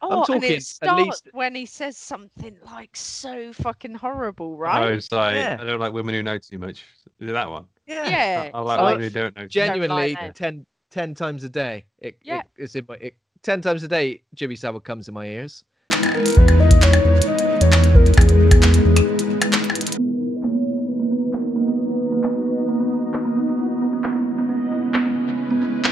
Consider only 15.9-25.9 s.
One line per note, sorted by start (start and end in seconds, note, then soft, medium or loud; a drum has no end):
15.90 19.94 G#3 medium
15.90 19.94 B3 medium
15.90 19.94 D#4 medium
15.90 19.94 E4 medium
15.90 19.94 B4 medium
15.90 clap loud
16.03 closed hi-hat soft
16.03 percussion blips soft
16.06 percussion blips soft
16.09 percussion blips soft
16.12 percussion blips soft
16.15 16.39 A#4 loud
16.15 percussion blips soft
16.17 percussion blips soft
16.20 percussion blips soft
16.23 closed hi-hat medium
16.23 percussion blips soft
16.28 closed hi-hat soft
16.30 closed hi-hat soft
16.32 closed hi-hat soft
16.37 17.00 E2 loud
16.37 16.61 B4 loud
16.37 kick loud
16.48 closed hi-hat soft
16.48 percussion blips medium
16.60 16.84 D#5 loud
16.71 kick loud
16.71 closed hi-hat medium
16.82 17.27 C#5 loud
16.82 clap loud
16.93 closed hi-hat medium
16.93 percussion blips medium
17.05 17.21 E2 medium
17.22 closed hi-hat medium
17.27 17.63 D#5 loud
17.39 closed hi-hat medium
17.61 18.12 E2 loud
17.61 17.97 C#5 loud
17.61 closed hi-hat medium
17.72 clap loud
17.72 percussion blips medium
17.84 closed hi-hat soft
17.95 18.17 A#4 medium
17.95 kick loud
18.06 closed hi-hat soft
18.14 18.80 E2 loud
18.14 19.49 G#4 loud
18.14 kick loud
18.14 closed hi-hat soft
18.14 percussion blips medium
18.21 closed hi-hat medium
18.29 closed hi-hat soft
18.51 kick loud
18.51 closed hi-hat medium
18.51 percussion blips medium
18.63 clap loud
18.74 closed hi-hat medium
18.85 19.01 E2 medium
18.96 closed hi-hat medium
18.96 percussion blips medium
19.19 closed hi-hat medium
19.42 closed hi-hat medium
19.42 percussion blips medium
19.53 clap loud
19.64 closed hi-hat soft
19.70 percussion blips medium
19.75 closed hi-hat medium
19.81 closed hi-hat medium
19.87 closed hi-hat medium
19.92 closed hi-hat medium
19.98 20.04 B3 medium
19.98 25.91 B3 medium
19.98 23.55 D#4 medium
19.98 23.55 F#4 medium
19.98 20.38 A#4 loud
19.98 25.91 D#5 medium
19.98 21.77 A#5 medium
20.20 20.24 D#4 medium
20.36 20.45 D#5 medium
20.43 20.49 A#3 medium
20.43 20.88 C#5 loud
20.43 clap loud
20.54 20.60 B3 medium
20.77 20.80 D#4 medium
20.88 21.26 B4 loud
20.99 21.05 A#3 medium
21.11 21.16 B3 medium
21.26 21.35 B4 medium
21.33 21.37 D#4 medium
21.33 21.80 A#4 loud
21.33 clap loud
21.56 21.61 A#3 medium
21.67 21.73 B3 medium
21.78 23.36 B4 loud
21.78 23.57 A#5 medium
21.90 21.93 D#4 medium
22.12 22.18 A#3 medium
22.23 22.29 B3 medium
22.23 clap loud
22.46 22.49 D#4 medium
22.69 22.74 A#3 medium
22.80 22.86 B3 medium
23.02 23.06 D#4 medium
23.14 clap loud
23.25 23.31 A#3 medium
23.36 23.42 B3 medium
23.59 25.91 G#3 medium
23.59 25.91 C#4 medium
23.59 25.91 E4 medium
23.59 23.62 E4 medium
23.59 25.91 B4 medium
23.81 23.87 B3 loud
23.93 23.98 C#4 medium
24.04 clap loud
24.15 24.19 E4 medium
24.38 24.43 B3 medium
24.49 24.55 C#4 medium
24.72 24.75 E4 medium
24.94 25.00 B3 medium
24.94 clap loud
25.05 25.11 C#4 medium
25.28 25.31 E4 medium
25.50 25.56 B3 loud
25.62 25.67 C#4 loud
25.84 25.88 E4 medium
25.84 clap loud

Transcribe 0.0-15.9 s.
Oh, I'm talking and it at starts least when he says something like so fucking horrible, right? it's like Yeah. I don't like women who know too much. Is that one? yeah, yeah. I, I like women who don't know. too much. genuinely that. 10, 10 times a day. It, Yeah. it, it's in my it, ten times a day. Jimmy Savile comes in my ears,